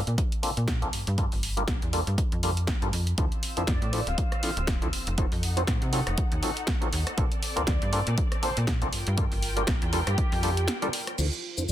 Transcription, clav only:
0.43 0.50 A#3 medium
0.43 0.50 C4 medium
0.43 0.50 D4 medium
0.43 0.50 F4 medium
0.43 0.50 A4 medium
0.82 0.87 A#3 medium
0.82 0.87 C4 medium
0.82 0.88 D4 medium
0.82 0.88 F4 medium
0.82 0.88 A4 loud
1.18 1.25 G3 medium
1.18 1.25 A#3 medium
1.18 1.25 D4 medium
1.18 1.25 F4 medium
1.18 1.25 A4 medium
1.57 1.62 G3 medium
1.57 1.62 A#3 medium
1.57 1.63 D4 medium
1.57 1.63 F4 medium
1.57 1.63 A#4 medium
1.93 2.00 G3 medium
1.93 2.00 A#3 medium
1.93 2.00 D4 medium
1.93 2.00 F4 medium
1.93 2.00 A4 medium
2.43 2.50 G3 medium
2.43 2.50 A#3 medium
2.43 2.50 D4 medium
2.43 2.50 F4 medium
2.43 2.50 A4 medium
2.82 2.88 G3 medium
2.82 2.88 A#3 medium
2.82 2.88 D4 medium
2.82 2.88 F4 medium
2.82 2.88 A4 loud
3.18 3.25 F3 medium
3.18 3.25 C4 medium
3.18 3.25 D4 medium
3.18 3.25 E4 medium
3.18 3.25 A4 medium
3.57 3.62 F3 medium
3.57 3.63 C4 medium
3.57 3.63 D4 medium
3.57 3.63 E4 medium
3.57 3.63 C5 medium
3.93 4.00 F3 medium
3.93 4.00 C4 medium
3.93 4.00 D4 medium
3.93 4.00 E4 medium
3.93 4.00 A4 medium
4.43 4.50 F3 medium
4.43 4.50 C4 medium
4.43 4.50 D4 medium
4.43 4.50 E4 medium
4.43 4.50 A4 medium
4.82 4.87 F3 medium
4.82 4.87 C4 medium
4.82 4.88 D4 medium
4.82 4.88 E4 medium
4.82 4.88 A4 loud
5.18 5.25 F#3 medium
5.18 5.25 C4 medium
5.18 5.25 D#4 medium
5.18 5.25 F4 medium
5.18 5.25 A4 medium
5.57 5.62 F#3 medium
5.57 5.62 C4 medium
5.57 5.63 D#4 medium
5.57 5.63 F4 medium
5.57 5.63 C5 medium
5.93 6.00 F#3 medium
5.93 6.00 C4 medium
5.93 6.00 D#4 medium
5.93 6.00 F4 medium
5.93 6.00 A4 loud
6.42 6.50 F#3 medium
6.42 6.50 C4 medium
6.42 6.50 D#4 medium
6.42 6.50 F4 medium
6.42 6.50 A4 medium
6.81 6.87 F#3 medium
6.81 6.87 C4 medium
6.81 6.87 D#4 medium
6.81 6.87 F4 medium
6.81 6.87 A4 loud
7.17 7.25 A#3 medium
7.17 7.25 C4 medium
7.17 7.25 D4 medium
7.17 7.25 F4 medium
7.17 7.25 A4 medium
7.56 7.62 A#3 medium
7.56 7.62 C4 medium
7.56 7.62 D4 medium
7.56 7.62 F4 medium
7.56 7.62 A#4 medium
7.93 8.00 A#3 medium
7.93 8.00 C4 medium
7.93 8.00 D4 medium
7.93 8.00 F4 medium
7.93 8.00 A4 loud
8.42 8.50 A#3 medium
8.42 8.50 C4 medium
8.42 8.50 D4 medium
8.42 8.50 F4 medium
8.42 8.50 A4 medium
8.82 8.87 A#3 medium
8.82 8.87 C4 medium
8.82 8.87 D4 medium
8.82 8.88 F4 medium
8.82 8.88 A4 loud
9.17 9.25 G3 medium
9.17 9.25 A#3 medium
9.17 9.25 D4 medium
9.17 9.25 F4 medium
9.17 9.25 A4 medium
9.56 9.62 G3 medium
9.56 9.62 A#3 medium
9.56 9.62 D4 medium
9.56 9.63 F4 medium
9.56 9.63 A#4 medium
9.93 10.00 G3 medium
9.93 10.00 A#3 medium
9.93 10.00 D4 medium
9.93 10.00 F4 medium
9.93 10.00 A4 loud
10.43 10.50 G3 medium
10.43 10.50 A#3 medium
10.43 10.50 D4 medium
10.43 10.50 F4 medium
10.43 10.50 A4 medium
10.82 10.88 G3 loud
10.82 10.88 A#3 medium
10.82 10.88 D4 medium
10.82 10.88 F4 medium
10.82 10.88 A4 loud
11.18 11.25 F3 medium
11.18 11.25 C4 medium
11.18 11.25 D4 medium
11.18 11.25 E4 medium
11.18 11.26 A4 medium
11.57 11.63 F3 medium
11.57 11.63 C4 medium
11.57 11.63 D4 medium
11.57 11.63 E4 medium
11.57 11.63 C5 medium

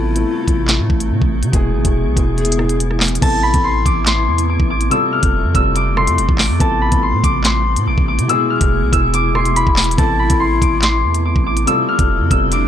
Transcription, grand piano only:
0.00 0.10 C3 loud
0.00 0.11 B3 medium
0.00 0.11 E4 medium
0.00 0.12 A4 loud
0.15 0.87 C3 medium
0.15 0.87 B3 medium
0.15 0.88 E4 medium
0.15 0.88 A4 medium
1.52 1.79 B2 medium
1.52 1.80 G#3 medium
1.52 1.80 E4 medium
1.52 1.81 G#4 loud
1.84 2.11 B2 medium
1.84 2.12 G#3 medium
1.84 2.12 E4 medium
1.84 2.12 G#4 medium
2.15 2.52 B2 medium
2.15 2.52 G#3 medium
2.15 2.53 E4 medium
2.15 2.53 G#4 medium
2.58 3.12 B2 medium
2.58 3.12 G#3 medium
2.58 3.13 E4 medium
2.58 3.13 G#4 medium
3.21 3.48 C3 loud
3.21 3.49 B3 medium
3.21 3.49 E4 medium
3.21 3.50 A4 loud
3.53 4.25 C3 medium
3.53 4.25 B3 medium
3.53 4.26 E4 medium
3.53 4.26 A4 medium
4.90 5.17 C3 medium
4.90 5.18 G3 medium
4.90 5.18 F4 medium
4.90 5.19 A4 loud
5.22 5.49 C3 medium
5.22 5.50 G3 medium
5.22 5.50 F4 medium
5.22 5.50 A4 medium
5.53 5.90 C3 medium
5.53 5.90 G3 medium
5.53 5.91 F4 medium
5.53 5.91 A4 medium
5.96 6.50 C3 medium
5.96 6.50 G3 medium
5.96 6.51 F4 medium
5.96 6.51 A4 medium
6.59 6.86 C3 loud
6.59 6.87 B3 loud
6.59 6.87 E4 medium
6.59 6.88 A4 loud
6.91 7.63 C3 medium
6.91 7.63 B3 medium
6.91 7.64 E4 medium
6.91 7.64 A4 medium
8.28 8.55 B2 loud
8.28 8.56 G#3 medium
8.28 8.56 E4 medium
8.28 8.57 G#4 loud
8.60 8.87 B2 medium
8.60 8.88 G#3 medium
8.60 8.88 E4 medium
8.60 8.88 G#4 medium
8.91 9.28 B2 medium
8.91 9.28 G#3 medium
8.91 9.29 E4 medium
8.91 9.29 G#4 medium
9.34 9.88 B2 medium
9.34 9.88 G#3 medium
9.34 9.89 E4 medium
9.34 9.89 G#4 medium
9.97 10.25 C3 loud
9.97 10.25 B3 medium
9.97 10.25 E4 medium
9.97 10.26 A4 loud
10.29 11.01 C3 medium
10.29 11.01 B3 medium
10.29 11.02 E4 medium
10.29 11.02 A4 medium
11.66 11.93 C3 loud
11.66 11.94 G3 medium
11.66 11.94 F4 medium
11.66 11.95 A4 loud
11.98 12.25 C3 medium
11.98 12.26 G3 medium
11.98 12.26 F4 medium
11.98 12.27 A4 medium
12.30 12.66 C3 medium
12.30 12.66 G3 medium
12.30 12.67 F4 medium
12.30 12.67 A4 medium

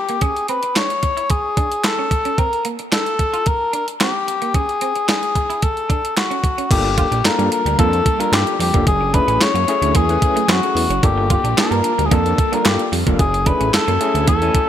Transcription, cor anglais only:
0.00 0.24 G4 medium
0.23 0.49 G#4 loud
0.49 0.78 B4 medium
0.77 1.32 C#5 loud
1.31 1.86 G#4 loud
1.85 2.40 A4 loud
2.39 2.66 A#4 loud
2.93 3.49 A4 medium
3.48 3.74 A#4 loud
3.75 3.87 A#4 medium
4.01 4.57 G4 medium
4.56 5.08 G#4 loud
5.09 5.65 G#4 medium
5.63 6.17 A4 medium
6.17 6.67 F#4 medium
6.71 6.96 G4 loud
6.99 7.27 G4 medium
7.25 7.52 A#4 loud
7.53 7.77 A#4 loud
7.79 8.22 A4 loud
8.21 8.35 A#4 loud
8.34 8.60 G4 medium
8.61 8.85 G4 medium
8.88 9.16 G#4 loud
9.14 9.44 B4 loud
9.42 9.98 C#5 loud
9.96 10.50 G#4 loud
10.51 11.06 F#4 medium
11.05 11.31 G4 loud
11.32 11.60 G4 medium
11.59 12.07 A#4 medium
12.06 12.15 G#4 medium
12.13 12.56 A4 loud
12.54 12.69 A#4 medium
12.67 12.93 G4 medium
13.20 13.49 G#4 loud
13.47 13.73 B4 loud
13.74 14.24 A4 medium
14.28 14.69 A4 loud

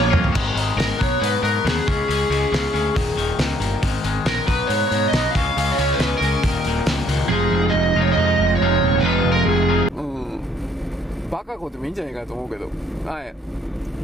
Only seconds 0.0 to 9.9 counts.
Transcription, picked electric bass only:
0.00 0.11 A#1 medium
0.13 0.33 F2 medium
0.35 0.49 G#1 medium
0.55 0.70 G#1 medium
0.76 0.91 G#1 medium
1.01 1.15 B1 medium
1.21 1.36 G#2 medium
1.42 1.57 G#2 medium
1.64 1.79 D#2 medium
1.87 2.02 C#2 medium
2.09 2.23 C#2 medium
2.29 2.44 C#2 medium
2.52 2.66 C#2 medium
2.74 2.88 D2 medium
2.96 3.10 D#1 medium
3.16 3.31 D#1 medium
3.38 3.53 C#2 medium
3.60 3.74 G1 medium
3.83 3.97 G#1 medium
4.04 4.18 G#1 medium
4.25 4.40 A#1 medium
4.47 4.62 B1 medium
4.69 4.83 G#2 medium
4.91 5.05 G#2 medium
5.13 5.27 B1 medium
5.35 5.49 C#2 medium
5.57 5.71 C#2 medium
5.78 5.92 C#2 medium
5.99 6.13 C#2 medium
6.21 6.35 C#2 medium
6.44 6.57 D#1 medium
6.65 6.79 D#1 medium
6.86 7.00 C#2 medium
7.07 7.22 C#2 medium
7.29 7.47 F1 medium
7.51 7.69 F1 medium
7.74 7.91 F1 medium
7.95 8.12 F1 medium
8.17 8.34 F2 medium
8.39 8.56 F1 medium
8.61 8.78 F1 medium
8.82 8.99 D#1 medium
9.03 9.20 F1 medium
9.24 9.42 F1 medium
9.46 9.81 F1 medium

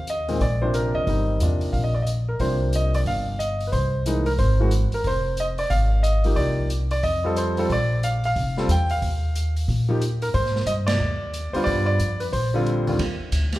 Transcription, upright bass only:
0.00 0.37 D#2 medium
0.40 0.90 A#1 medium
0.94 1.06 E2 medium
1.07 1.38 G1 medium
1.40 1.71 E2 medium
1.73 2.36 A#1 medium
2.39 3.02 C2 medium
3.06 3.69 G1 medium
3.73 4.35 C2 medium
4.38 4.89 G#1 medium
5.04 5.67 F1 medium
5.70 6.33 G#1 medium
6.36 7.00 C2 medium
7.03 7.66 F2 medium
7.69 8.32 A#1 medium
8.36 8.66 F1 medium
8.68 8.99 E2 medium
9.02 9.65 D#2 medium
9.68 10.31 A#2 medium
10.34 10.65 G#2 medium
10.66 10.97 G2 medium
11.00 11.50 D#2 medium
11.53 11.65 D2 medium
11.67 11.97 G2 medium
11.99 12.30 F2 medium
12.32 12.96 A#1 medium
12.99 13.18 D#2 medium
13.20 muted upright bass stroke soft
13.32 13.59 D2 medium

